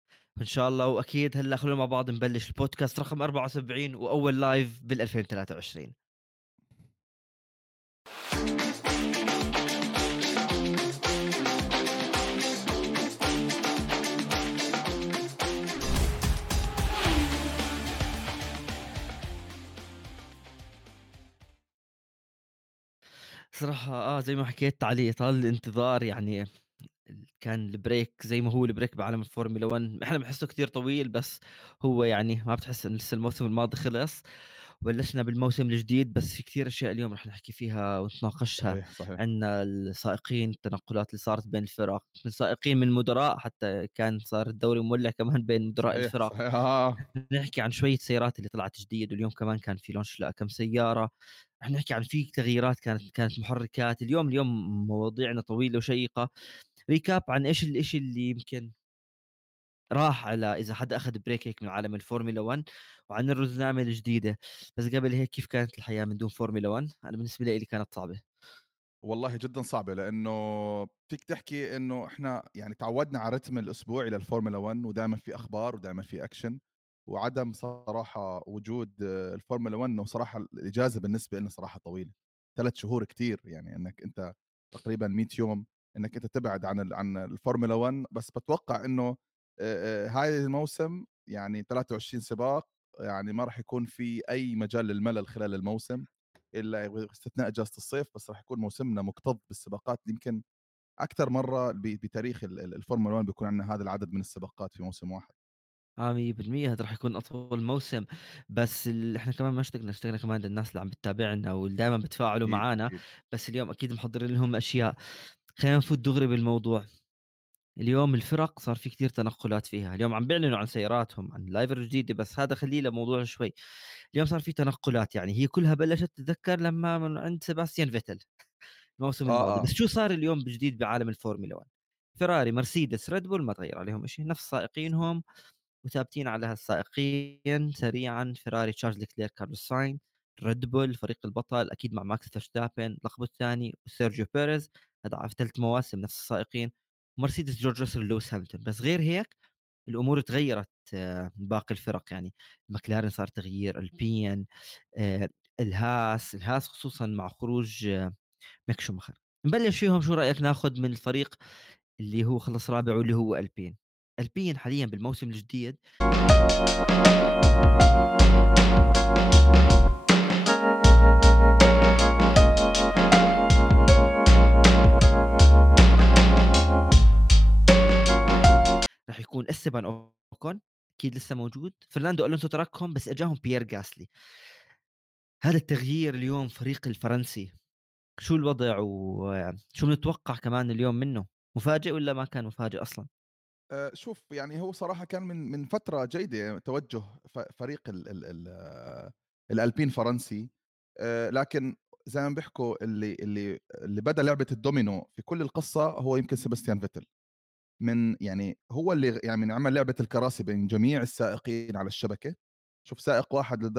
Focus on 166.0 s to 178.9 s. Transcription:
Already playing: G#1 F#3 A#3 C#4 F4 C#5
166.12 snare
166.29 D#1 D#5, kick, closed hi-hat
166.49 closed hi-hat
166.67 closed hi-hat
166.88 F#3 A#3 C#4 F4, snare
167.05 D#5, snare, closed hi-hat
167.43 kick, closed hi-hat
167.63 kick
167.80 F5, kick, closed hi-hat
168.19 G#1, snare, closed hi-hat
168.57 snare, closed hi-hat
168.77 kick
168.94 F#3 A#3 C#4 F4, closed hi-hat
169.16 snare
169.32 C#2, closed hi-hat
169.54 snare
169.70 D#1, kick, closed hi-hat
170.09 snare, closed hi-hat
170.30 snare
170.46 G#3 A#3 C#4 A#4, closed hi-hat
170.84 A#1, kick, closed hi-hat
171.23 A#1, closed hi-hat
171.60 C#5, snare, closed hi-hat
171.82 snare
171.98 G#3 A#3 C#4 F4, closed hi-hat
172.20 snare
172.36 F1 D#5, kick, closed hi-hat
172.57 closed hi-hat
172.75 closed hi-hat
172.94 G#3 A#3 C#4 F4, snare
173.12 F5, snare, closed hi-hat
173.50 kick, closed hi-hat
173.71 kick
173.88 C#5, kick, closed hi-hat
174.26 A#1, snare, closed hi-hat
174.64 snare, closed hi-hat
174.84 kick
175.01 G#3 A#3 C#4 F4, kick, closed hi-hat
175.39 C#2, closed hi-hat
175.77 A#1, snare, closed hi-hat
175.98 G#3 C4 C#4 F4, snare
176.16 snare, closed hi-hat
176.37 snare
176.54 D#2, closed hi-hat
176.92 G#1, kick, closed hi-hat
177.30 G#1, closed hi-hat
177.68 C#5, snare, closed hi-hat
177.89 snare
178.06 F#3 A#3 C#4 F4, closed hi-hat
178.28 snare
178.44 D#1 F5, kick, closed hi-hat
178.65 closed hi-hat
178.82 closed hi-hat

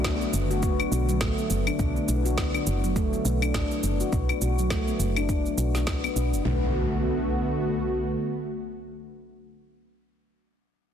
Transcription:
Already playing: B1 D3 A3 B3 F#4, downlifter
0.04 D4, kick, snare, cabasa
0.21 B3, cabasa
0.33 F#1 B3, cabasa
0.51 F#4, cabasa
0.63 B3, kick, cabasa
0.80 D4, cabasa, claves
0.92 B1 F#4, cabasa
1.09 F#3, cabasa
1.21 A1 A3, kick, snare, cabasa
1.38 B3, cabasa
1.50 F#1 A3, cabasa
1.67 D4, cabasa, claves
1.79 B1 D4 E4, kick, cabasa
1.96 B3, cabasa
2.08 B1 B3, cabasa
2.25 F#4, cabasa
2.37 B3, kick, snare, cabasa
2.54 D4, cabasa, claves
2.67 F#1 F#4, cabasa
2.84 F#3, cabasa
2.96 A3, kick, cabasa
3.13 B3, cabasa
3.25 B1 A3, cabasa
3.42 D4, cabasa, claves
3.54 A1 D4, kick, snare, cabasa
3.71 B3, cabasa
3.83 F#1 B3, cabasa
4.00 F#4, cabasa
4.12 B1 B3, kick, cabasa
4.29 D4, cabasa, claves
4.42 B1 F#4, cabasa
4.58 F#3, cabasa
4.70 A3, kick, snare, cabasa
4.88 B3, cabasa
5.00 F#1 A3, cabasa
5.17 D4, cabasa, claves
5.29 D4, kick, cabasa
5.46 B3, cabasa
5.58 B1 F#4, cabasa
5.75 B3, snare, cabasa
5.87 B3, kick, snare, cabasa
6.04 B3, cabasa, claves
6.16 B1 D4, cabasa
6.33 F#1 B3, cabasa
6.45 B1 D3 A3 B3 F#4, impact

